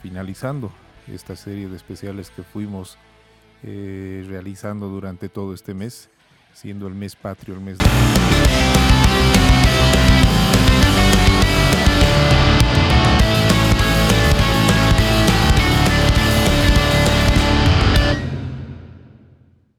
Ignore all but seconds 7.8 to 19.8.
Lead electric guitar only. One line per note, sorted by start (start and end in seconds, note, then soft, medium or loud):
8.31 8.45 D4 medium
8.31 8.47 D5 medium
8.46 8.59 E4 medium
8.46 8.60 E5 loud
8.60 8.87 G4 medium
8.60 8.91 G5 loud
8.90 9.04 A4 medium
8.90 9.05 A5 loud
9.04 9.32 G4 medium
9.04 9.32 G5 medium
9.35 9.62 F#4 medium
9.35 9.65 F#5 loud
9.66 10.21 E4 medium
9.66 10.20 E5 medium
10.68 10.81 C4 medium
10.68 10.81 C5 medium
10.81 10.87 D4 medium
10.81 10.86 D5 loud
10.98 11.26 F#4 medium
10.98 11.25 F#5 loud
11.27 11.41 F#4 medium
11.27 11.41 F#5 loud
11.42 11.83 E4 medium
11.42 11.83 E5 loud
11.85 12.86 D4 medium
11.85 12.85 D5 medium
12.91 13.18 F#4 medium
12.91 13.20 F#5 loud
13.20 13.48 E4 medium
13.20 13.51 E5 medium
13.49 13.77 C#4 medium
13.49 13.80 C#5 medium
13.80 14.07 C#4 medium
13.80 14.08 C#5 medium
14.10 14.37 D4 medium
14.10 14.40 D5 medium
14.40 14.67 C#4 medium
14.40 14.67 C#5 medium
14.69 14.96 C#4 medium
14.69 15.00 C#5 medium
14.98 15.26 E4 medium
14.98 15.26 E5 loud
15.29 15.56 G4 medium
15.29 15.59 G5 medium
15.58 15.86 F#4 medium
15.58 15.89 F#5 loud
15.88 16.15 D4 medium
15.88 16.16 D5 medium
16.18 16.59 D4 medium
16.18 16.63 D5 medium
16.63 17.63 D4 medium
16.63 17.63 D5 medium
17.95 18.09 D5 medium